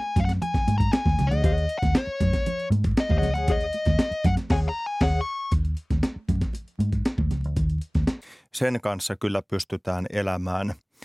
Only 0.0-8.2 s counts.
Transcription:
0.00 0.19 G#5 loud
0.16 0.38 F#2 medium
0.16 0.24 F5 medium
0.16 kick medium
0.16 closed hi-hat medium
0.16 muted conga soft
0.16 high conga medium
0.16 low conga medium
0.25 0.30 F#5 medium
0.25 snare soft
0.29 closed hi-hat medium
0.42 0.74 G#5 medium
0.42 closed hi-hat loud
0.42 muted conga soft
0.42 low conga medium
0.54 kick loud
0.54 snare soft
0.54 closed hi-hat soft
0.67 0.89 G#2 medium
0.67 closed hi-hat medium
0.67 muted conga soft
0.67 high conga medium
0.78 0.92 A#5 medium
0.78 kick medium
0.78 closed hi-hat soft
0.92 1.27 G#5 medium
0.92 snare loud
0.92 closed hi-hat medium
0.92 muted conga soft
1.05 1.16 D#2 medium
1.05 kick medium
1.05 snare soft
1.05 high conga medium
1.19 1.29 C#2 medium
1.19 snare soft
1.19 closed hi-hat medium
1.19 low conga medium
1.27 1.78 D#5 loud
1.31 1.42 D2 medium
1.31 1.43 G#4 medium
1.31 1.44 C#5 medium
1.31 1.44 F#5 medium
1.31 closed hi-hat soft
1.44 1.65 D#2 loud
1.44 1.64 G#4 medium
1.44 1.64 C#5 medium
1.44 1.64 F#5 medium
1.44 kick loud
1.44 closed hi-hat loud
1.44 muted conga soft
1.58 closed hi-hat soft
1.69 closed hi-hat medium
1.79 1.96 F#5 medium
1.79 kick medium
1.83 1.93 D#2 medium
1.83 snare soft
1.83 closed hi-hat soft
1.83 high conga medium
1.95 2.67 C#5 medium
1.95 snare loud
1.95 closed hi-hat medium
1.95 muted conga soft
2.07 muted picked electric bass stroke soft
2.20 2.31 F#2 medium
2.20 kick loud
2.20 closed hi-hat medium
2.20 high conga medium
2.20 low conga medium
2.33 kick medium
2.33 snare soft
2.33 closed hi-hat medium
2.46 closed hi-hat loud
2.46 muted conga soft
2.46 low conga medium
2.60 closed hi-hat soft
2.70 2.92 G#2 medium
2.70 closed hi-hat medium
2.70 muted conga soft
2.70 high conga medium
2.84 kick loud
2.84 closed hi-hat soft
2.97 3.16 D#5 medium
2.97 snare loud
2.97 closed hi-hat medium
3.09 3.22 D#2 loud
3.09 3.30 G#4 medium
3.09 3.30 C#5 medium
3.09 3.30 F#5 medium
3.09 kick loud
3.09 high conga medium
3.18 3.32 D#5 medium
3.22 3.35 C#2 medium
3.22 snare soft
3.22 closed hi-hat medium
3.22 low conga medium
3.34 3.48 D2 medium
3.34 3.49 C#5 medium
3.34 3.50 F#5 medium
3.34 3.48 G#5 medium
3.34 closed hi-hat soft
3.38 3.48 G#4 soft
3.48 3.69 D#2 loud
3.48 3.65 G#4 medium
3.48 3.65 C#5 medium
3.48 4.28 D#5 medium
3.48 3.65 F#5 medium
3.48 kick loud
3.48 closed hi-hat medium
3.61 closed hi-hat soft
3.73 closed hi-hat medium
3.73 muted conga soft
3.85 3.97 D#2 medium
3.85 kick medium
3.85 snare soft
3.85 closed hi-hat soft
3.85 high conga medium
3.99 snare loud
3.99 closed hi-hat medium
3.99 muted conga soft
4.11 muted picked electric bass stroke soft
4.11 closed hi-hat soft
4.24 4.35 F#2 medium
4.24 4.32 F#5 medium
4.24 kick loud
4.24 closed hi-hat medium
4.24 high conga medium
4.24 low conga medium
4.37 snare soft
4.37 closed hi-hat medium
4.50 4.67 D#2 loud
4.50 4.69 G#4 loud
4.50 4.69 C#5 loud
4.50 4.68 F#5 loud
4.50 4.56 G#5 medium
4.50 kick loud
4.50 snare loud
4.50 crash medium
4.69 4.84 A#5 medium
4.86 5.03 G#5 medium
5.01 5.18 D#2 loud
5.01 5.20 G#4 medium
5.01 5.19 C#5 loud
5.01 5.19 F#5 loud
5.01 5.20 F#5 loud
5.01 kick loud
5.01 snare loud
5.01 crash medium
5.21 5.51 C#6 medium
5.52 5.73 D#2 medium
5.52 kick loud
5.52 closed hi-hat medium
5.52 muted conga soft
5.65 closed hi-hat soft
5.77 closed hi-hat medium
5.90 6.01 D#2 medium
5.90 kick medium
5.90 snare soft
5.90 closed hi-hat soft
5.90 high conga medium
6.03 snare medium
6.03 closed hi-hat medium
6.16 muted picked electric bass stroke soft
6.29 6.39 F#2 medium
6.29 kick medium
6.29 closed hi-hat medium
6.29 high conga medium
6.29 low conga medium
6.41 kick medium
6.41 snare soft
6.41 closed hi-hat soft
6.53 closed hi-hat loud
6.53 muted conga soft
6.68 closed hi-hat soft
6.79 7.01 G#2 medium
6.79 closed hi-hat medium
6.79 muted conga soft
6.79 high conga medium
6.92 kick medium
6.92 closed hi-hat soft
7.05 snare medium
7.05 closed hi-hat medium
7.05 muted conga soft
7.18 7.31 D#2 medium
7.18 kick medium
7.18 high conga medium
7.31 7.45 C#2 medium
7.31 snare soft
7.31 closed hi-hat medium
7.31 low conga medium
7.44 7.55 D2 medium
7.44 closed hi-hat soft
7.56 7.78 D#2 medium
7.56 kick loud
7.56 closed hi-hat medium
7.56 muted conga soft
7.70 closed hi-hat soft
7.81 closed hi-hat medium
7.95 8.06 D#2 medium
7.95 kick medium
7.95 snare soft
7.95 closed hi-hat soft
7.95 high conga medium
8.07 snare loud
8.07 closed hi-hat medium
8.07 muted conga soft

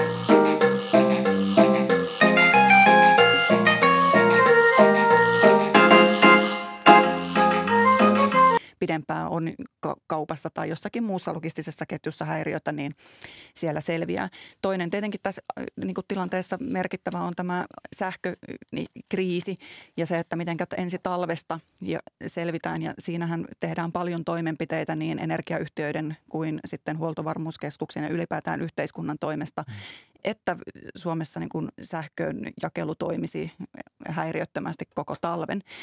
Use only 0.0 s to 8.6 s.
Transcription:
0.00 0.22 A#1 loud
0.29 0.55 D#2 medium
0.29 0.51 D#4 medium
0.29 0.51 G4 medium
0.29 0.51 A#4 loud
0.29 high conga medium
0.29 low timbale medium
0.29 short guiro medium
0.45 short guiro medium
0.61 0.74 C2 medium
0.61 cowbell loud
0.61 high conga soft
0.61 long guiro medium
0.93 1.19 C2 loud
0.93 1.16 E4 medium
0.93 1.16 G4 medium
0.93 1.16 C5 medium
0.93 high conga medium
0.93 short guiro medium
1.10 short guiro medium
1.25 1.51 G2 loud
1.25 cowbell medium
1.25 high conga soft
1.25 long guiro medium
1.57 1.83 C2 medium
1.57 1.79 E4 medium
1.57 1.80 G4 medium
1.57 1.80 C5 medium
1.57 high conga medium
1.57 low conga medium
1.57 short guiro medium
1.73 short guiro medium
1.89 2.02 F2 medium
1.89 cowbell loud
1.89 high conga soft
1.89 long guiro medium
2.21 2.47 F2 loud
2.21 2.44 F4 medium
2.21 2.44 G#4 medium
2.21 2.44 C5 medium
2.21 2.26 D#5 medium
2.21 high conga medium
2.21 short guiro medium
2.37 2.52 F5 loud
2.37 short guiro medium
2.53 2.79 C2 loud
2.53 2.70 G#5 loud
2.53 cowbell medium
2.53 high conga soft
2.53 long guiro medium
2.70 2.85 G5 loud
2.85 3.11 F2 medium
2.85 3.08 F4 medium
2.85 3.08 G#4 medium
2.85 3.09 C5 medium
2.85 3.16 G#5 loud
2.85 high conga medium
2.85 short guiro medium
3.02 short guiro medium
3.17 3.30 A#1 medium
3.17 3.48 F5 loud
3.17 cowbell loud
3.17 high conga soft
3.17 long guiro medium
3.33 low conga medium
3.49 3.75 A#1 medium
3.49 3.72 F4 medium
3.49 3.72 A#4 medium
3.49 3.72 C#5 medium
3.49 high conga medium
3.49 short guiro medium
3.66 3.72 D#5 medium
3.66 short guiro medium
3.81 4.07 F2 loud
3.81 4.27 C#5 medium
3.81 cowbell medium
3.81 high conga soft
3.81 long guiro medium
4.13 4.40 A#1 medium
4.13 4.36 F4 medium
4.13 4.36 A#4 medium
4.13 4.39 A#4 loud
4.13 4.36 C#5 medium
4.13 high conga medium
4.13 low conga medium
4.13 short guiro medium
4.30 short guiro medium
4.38 4.46 C5 loud
4.46 4.59 D#2 medium
4.46 4.69 A#4 loud
4.46 cowbell medium
4.46 high conga soft
4.46 long guiro medium
4.71 4.79 C5 loud
4.77 5.04 D#2 medium
4.77 5.00 G4 medium
4.77 5.01 A#4 medium
4.77 4.93 A#4 medium
4.77 5.01 D#5 loud
4.77 high conga medium
4.77 short guiro medium
4.94 5.55 A#4 medium
4.94 short guiro medium
5.10 5.36 A#1 loud
5.10 cowbell medium
5.10 high conga soft
5.10 long guiro medium
5.42 5.68 D#2 medium
5.42 5.65 G4 medium
5.42 5.65 A#4 medium
5.42 5.65 D#5 medium
5.42 high conga medium
5.42 low timbale medium
5.42 short guiro medium
5.59 short guiro medium
5.74 5.87 F2 loud
5.74 5.85 F4 medium
5.74 5.86 F4 medium
5.74 5.85 G#4 medium
5.74 5.86 G#4 loud
5.74 5.85 C5 medium
5.74 5.86 C5 loud
5.74 5.85 F5 medium
5.74 high conga loud
5.74 high timbale loud
5.74 long guiro loud
5.91 6.03 F2 loud
5.91 6.01 F4 loud
5.91 6.01 F4 medium
5.91 6.01 G#4 loud
5.91 6.01 G#4 medium
5.91 6.01 C5 medium
5.91 6.01 C5 loud
5.91 6.01 C5 medium
5.91 6.01 F5 loud
5.91 high conga loud
5.91 high timbale loud
5.91 long guiro loud
6.22 6.35 F2 loud
6.22 6.33 F4 medium
6.22 6.34 F4 loud
6.22 6.33 G#4 loud
6.22 6.33 G#4 medium
6.22 6.34 G#4 medium
6.22 6.33 C5 loud
6.22 6.33 C5 medium
6.22 6.34 C5 loud
6.22 6.33 F5 loud
6.22 high conga loud
6.22 high timbale loud
6.22 long guiro loud
6.86 6.99 F2 loud
6.86 6.97 F4 loud
6.86 6.98 F4 loud
6.86 6.97 G#4 medium
6.86 6.98 G#4 loud
6.86 6.97 G#4 medium
6.86 6.97 C5 medium
6.86 6.98 C5 loud
6.86 6.97 F5 medium
6.86 high conga loud
6.86 high timbale loud
6.86 long guiro medium
7.03 7.68 F2 medium
7.03 high conga soft
7.03 high timbale medium
7.03 long guiro medium
7.35 7.58 F4 medium
7.35 7.58 G#4 medium
7.35 7.51 G#4 medium
7.35 7.58 C5 medium
7.35 high conga medium
7.35 high timbale medium
7.35 short guiro medium
7.51 7.60 G#4 medium
7.51 high timbale medium
7.51 short guiro medium
7.67 7.94 G#2 medium
7.67 7.84 A#4 medium
7.67 high conga soft
7.67 high timbale medium
7.67 long guiro medium
7.85 8.01 C5 medium
7.99 8.26 G#2 medium
7.99 8.22 F4 medium
7.99 8.22 G#4 medium
7.99 8.22 C5 medium
7.99 8.08 D#5 loud
7.99 high conga medium
7.99 high timbale medium
7.99 low timbale medium
7.99 short guiro medium
8.15 8.25 C#5 medium
8.15 high timbale medium
8.15 short guiro medium
8.32 8.57 F2 medium
8.32 8.49 C5 medium
8.32 high conga soft
8.32 high timbale medium
8.32 long guiro medium
8.50 8.57 A#4 medium

